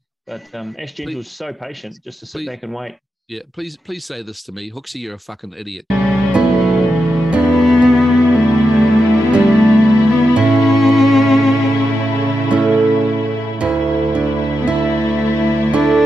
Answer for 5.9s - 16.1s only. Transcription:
5.90 7.29 C#2 medium
5.90 7.31 B2 medium
5.90 7.33 C#3 medium
5.90 6.38 G3 medium
5.90 6.34 A3 medium
5.90 7.29 A3 medium
5.90 7.30 C#4 medium
5.90 6.35 E4 medium
6.34 6.87 F#3 medium
6.34 7.43 A3 medium
6.34 7.82 B3 medium
6.34 7.33 E4 medium
6.86 7.36 E3 medium
7.32 10.35 E2 medium
7.32 10.32 D3 medium
7.32 10.33 G3 medium
7.32 8.37 B3 loud
7.32 9.32 D4 medium
7.32 13.57 E4 medium
7.82 9.32 B3 medium
8.35 9.23 A3 medium
9.23 9.36 B3 medium
9.33 10.47 G3 medium
9.33 10.12 A3 loud
9.33 10.47 B3 medium
9.33 10.36 D4 medium
10.11 10.38 B3 medium
10.36 13.61 A2 medium
10.36 13.58 C#3 medium
10.36 13.58 A3 medium
10.36 12.51 C#4 loud
10.36 12.52 E4 medium
10.89 12.50 C#4 soft
12.51 15.73 A3 medium
12.51 13.72 C#4 medium
12.51 13.61 E4 medium
13.61 16.06 D2 medium
13.61 16.06 D3 medium
13.61 16.06 A3 medium
13.61 14.66 E4 medium
13.61 16.06 E4 medium
14.15 15.73 D4 soft
14.61 14.69 B3 medium
14.67 15.75 A3 medium
14.67 15.73 E4 medium
15.73 16.06 A3 medium
15.73 16.06 D4 medium
15.73 16.06 E4 medium

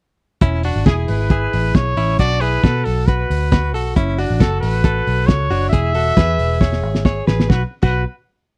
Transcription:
0.41 0.70 E1 loud
0.41 0.64 C#4 medium
0.41 0.64 E4 medium
0.41 kick medium
0.41 closed hi-hat medium
0.63 0.87 D4 medium
0.63 0.86 F#4 medium
0.63 open hi-hat medium
0.76 0.85 G#1 medium
0.86 1.05 E1 medium
0.86 1.28 E4 medium
0.86 0.96 G#4 medium
0.86 1.28 G#4 medium
0.86 kick loud
0.86 snare loud
0.86 closed hi-hat medium
1.08 1.46 G#1 medium
1.08 1.77 B4 medium
1.08 open hi-hat medium
1.30 1.93 E4 medium
1.30 1.93 G#4 medium
1.30 kick loud
1.30 closed hi-hat medium
1.53 1.72 A1 medium
1.53 open hi-hat medium
1.75 2.19 C#5 loud
1.75 kick loud
1.75 snare loud
1.75 closed hi-hat medium
1.97 2.16 A1 medium
1.97 2.19 C#4 medium
1.97 2.19 E4 medium
1.97 open hi-hat medium
2.19 2.57 B1 loud
2.19 2.42 D4 medium
2.19 2.41 F#4 loud
2.19 2.42 D5 loud
2.19 kick medium
2.19 closed hi-hat medium
2.41 2.64 E4 medium
2.41 2.63 G#4 medium
2.41 2.86 B4 loud
2.41 open hi-hat medium
2.64 2.82 B2 medium
2.64 3.05 F#4 medium
2.64 3.05 A4 medium
2.64 kick loud
2.64 snare loud
2.64 closed hi-hat medium
2.84 3.24 B1 medium
2.84 3.08 A4 medium
2.84 open hi-hat medium
3.07 3.50 F#4 medium
3.07 3.73 B4 medium
3.07 3.49 B4 medium
3.07 kick loud
3.07 closed hi-hat medium
3.30 3.74 D2 medium
3.30 open hi-hat medium
3.52 3.74 F#4 medium
3.52 3.74 B4 medium
3.52 kick loud
3.52 snare loud
3.52 closed hi-hat medium
3.74 3.93 B1 medium
3.74 3.96 F#4 medium
3.74 3.96 A4 medium
3.74 open hi-hat medium
3.96 4.24 F#1 loud
3.96 4.18 C#4 medium
3.96 4.18 E4 medium
3.96 kick loud
3.96 closed hi-hat medium
4.18 4.41 D4 medium
4.18 4.40 F#4 medium
4.18 open hi-hat medium
4.30 4.39 A1 medium
4.40 4.59 F#1 medium
4.40 4.82 F#4 medium
4.40 4.60 A4 medium
4.40 4.82 A4 medium
4.40 kick loud
4.40 snare loud
4.40 closed hi-hat medium
4.61 5.00 A1 loud
4.61 5.28 B4 medium
4.61 open hi-hat medium
4.84 5.47 F#4 medium
4.84 5.47 A4 medium
4.84 kick loud
4.84 closed hi-hat medium
5.07 5.26 B1 medium
5.07 open hi-hat medium
5.26 5.47 C#2 medium
5.26 5.69 C#5 loud
5.26 kick loud
5.26 snare loud
5.26 closed hi-hat medium
5.50 5.69 F#1 medium
5.50 5.73 D4 medium
5.50 5.73 F#4 medium
5.50 open hi-hat medium
5.70 6.10 E1 loud
5.70 5.95 G#4 loud
5.70 7.22 E5 loud
5.70 kick medium
5.70 closed hi-hat medium
5.74 5.95 E4 medium
5.94 6.17 F#4 medium
5.94 6.17 A4 medium
5.94 open hi-hat medium
6.17 6.36 E2 medium
6.17 6.59 G#4 medium
6.17 6.59 B4 medium
6.17 kick loud
6.17 snare loud
6.17 closed hi-hat medium
6.38 6.83 E1 medium
6.38 open hi-hat medium
6.61 7.03 G#4 medium
6.61 7.03 C#5 medium
6.61 kick loud
6.61 snare medium
6.73 snare medium
6.83 7.21 G#1 medium
6.95 snare medium
7.05 7.27 G#4 medium
7.05 7.27 C#5 medium
7.05 kick loud
7.05 snare medium
7.27 7.47 A1 medium
7.27 7.49 G#4 medium
7.27 7.50 B4 medium
7.27 snare loud
7.40 snare medium
7.50 7.62 B1 loud
7.50 7.62 F#4 medium
7.50 7.62 B4 medium
7.50 kick loud
7.50 snare medium
7.82 8.04 B1 loud
7.82 8.04 F#4 medium
7.82 8.04 B4 medium
7.82 kick loud
7.82 crash medium

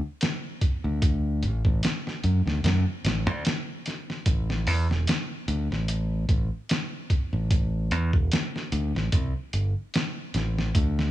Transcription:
0.21 snare loud
0.21 closed hi-hat medium
0.61 kick loud
0.61 closed hi-hat medium
0.84 1.44 D2 medium
1.02 kick loud
1.02 closed hi-hat medium
1.43 1.62 A1 medium
1.43 closed hi-hat medium
1.65 1.81 A1 medium
1.65 kick medium
1.83 snare loud
1.83 closed hi-hat medium
2.07 snare soft
2.24 2.43 F#2 medium
2.24 closed hi-hat medium
2.46 2.64 D2 medium
2.46 snare soft
2.64 2.84 F#2 loud
2.64 snare loud
2.64 closed hi-hat medium
3.05 3.27 A1 medium
3.05 snare loud
3.05 closed hi-hat medium
3.27 3.43 D2 medium
3.45 snare loud
3.45 closed hi-hat medium
3.86 snare soft
3.86 closed hi-hat medium
4.10 snare soft
4.26 4.67 A1 loud
4.26 kick loud
4.26 closed hi-hat medium
4.50 snare medium
4.67 4.86 E2 medium
4.67 open hi-hat medium
4.89 5.05 E1 medium
4.89 snare soft
5.07 snare loud
5.07 closed hi-hat medium
5.48 5.67 D2 loud
5.48 closed hi-hat medium
5.71 6.26 A1 medium
5.71 snare soft
5.88 closed hi-hat medium
6.29 6.49 A1 medium
6.29 kick loud
6.29 closed hi-hat medium
6.69 snare loud
6.69 closed hi-hat medium
7.10 kick loud
7.10 closed hi-hat medium
7.33 7.92 A1 medium
7.51 kick loud
7.51 closed hi-hat medium
7.91 8.11 E2 medium
7.91 closed hi-hat medium
8.13 8.29 E1 medium
8.13 kick medium
8.32 snare loud
8.32 closed hi-hat medium
8.56 snare soft
8.72 8.92 D2 medium
8.72 closed hi-hat medium
8.95 9.12 A1 medium
8.95 snare medium
9.12 9.32 C2 loud
9.12 kick loud
9.12 closed hi-hat medium
9.53 9.73 G1 medium
9.53 closed hi-hat medium
9.94 snare loud
9.94 closed hi-hat medium
10.34 10.70 A1 medium
10.34 snare soft
10.34 closed hi-hat medium
10.58 snare soft
10.75 11.11 D2 loud
10.75 kick loud
10.75 closed hi-hat medium
10.99 snare medium

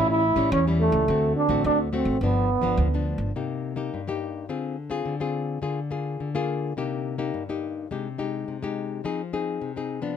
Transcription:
0.00 0.31 A1 loud
0.00 0.50 A2 medium
0.00 0.22 G3 medium
0.00 0.23 C#4 medium
0.00 0.23 E4 medium
0.11 0.50 E4 loud
0.36 0.49 A1 medium
0.36 0.61 G3 medium
0.36 0.61 C#4 medium
0.36 0.61 E4 medium
0.52 0.88 E2 loud
0.52 1.06 E3 medium
0.52 0.65 C#4 medium
0.68 1.05 G3 medium
0.68 1.05 C#4 medium
0.68 1.05 E4 medium
0.80 1.33 A3 medium
0.92 1.05 C#2 medium
1.08 1.32 D2 loud
1.08 1.63 D3 medium
1.08 1.47 A3 medium
1.08 1.47 C4 medium
1.08 1.47 F#4 medium
1.36 1.63 D4 medium
1.49 1.62 A1 medium
1.49 1.88 A3 medium
1.49 1.88 C4 medium
1.49 1.88 F#4 medium
1.64 2.01 D2 medium
1.64 2.19 A2 medium
1.64 1.78 D4 medium
1.93 2.17 A3 medium
1.93 2.23 C4 medium
1.93 2.17 C4 medium
1.93 2.17 F#4 medium
2.05 2.18 A1 medium
2.21 2.57 G1 medium
2.21 2.76 G2 medium
2.21 2.49 F3 medium
2.21 3.07 B3 medium
2.21 2.49 B3 medium
2.21 2.49 D4 medium
2.61 2.75 G1 medium
2.61 2.87 F3 medium
2.61 2.87 B3 medium
2.61 2.88 D4 medium
2.77 3.14 D2 medium
2.77 3.33 D3 medium
2.94 3.31 F3 medium
2.94 3.31 B3 medium
2.94 3.32 D4 medium
3.18 3.31 G1 medium
3.36 3.89 C3 medium
3.36 3.73 A#3 medium
3.36 3.74 D#4 soft
3.36 3.74 G4 medium
3.76 4.01 A#3 medium
3.76 4.01 D#4 medium
3.76 4.01 G4 medium
3.94 4.47 G2 medium
4.07 4.45 A#3 medium
4.07 4.45 D#4 medium
4.07 4.45 G4 medium
4.49 5.03 D3 medium
4.49 4.75 C4 medium
4.49 4.76 F4 medium
4.49 4.76 G#4 medium
4.90 5.14 C4 medium
4.90 5.14 F4 medium
4.90 5.15 G#4 medium
5.05 5.59 D3 medium
5.20 5.58 C4 medium
5.20 5.58 F4 medium
5.20 5.58 G#4 medium
5.62 6.16 D3 medium
5.62 5.79 A#3 soft
5.62 5.79 F4 medium
5.62 5.79 G#4 medium
5.91 6.29 A#3 medium
5.91 6.29 F4 medium
5.91 6.29 G#4 medium
6.20 6.74 D3 medium
6.35 6.72 A#3 medium
6.35 6.72 F4 medium
6.35 6.72 G#4 medium
6.77 7.31 C3 medium
6.77 7.15 A#3 medium
6.77 7.15 D#4 medium
6.77 7.15 G4 medium
7.18 7.42 A#3 medium
7.18 7.42 D#4 medium
7.18 7.43 G4 medium
7.34 7.87 G2 medium
7.49 7.86 A#3 medium
7.49 7.86 D#4 medium
7.49 7.87 G4 medium
7.91 8.44 C3 medium
7.91 8.07 G#3 medium
7.91 8.07 D#4 medium
7.91 8.08 G4 medium
8.18 8.56 G#3 medium
8.18 8.57 D#4 medium
8.18 8.57 G4 medium
8.48 9.01 C3 medium
8.63 9.00 G#3 medium
8.63 9.00 D#4 medium
8.63 9.00 G4 medium
9.04 9.58 F3 medium
9.04 9.21 C4 medium
9.04 9.21 D#4 medium
9.04 9.21 G#4 medium
9.33 9.71 C4 medium
9.33 9.71 D#4 medium
9.33 9.71 G#4 medium
9.61 10.15 C3 medium
9.76 9.99 C4 medium
9.76 10.00 D#4 medium
9.76 10.00 G#4 medium
10.02 10.16 F3 medium
10.02 10.16 B3 medium
10.02 10.16 D4 medium

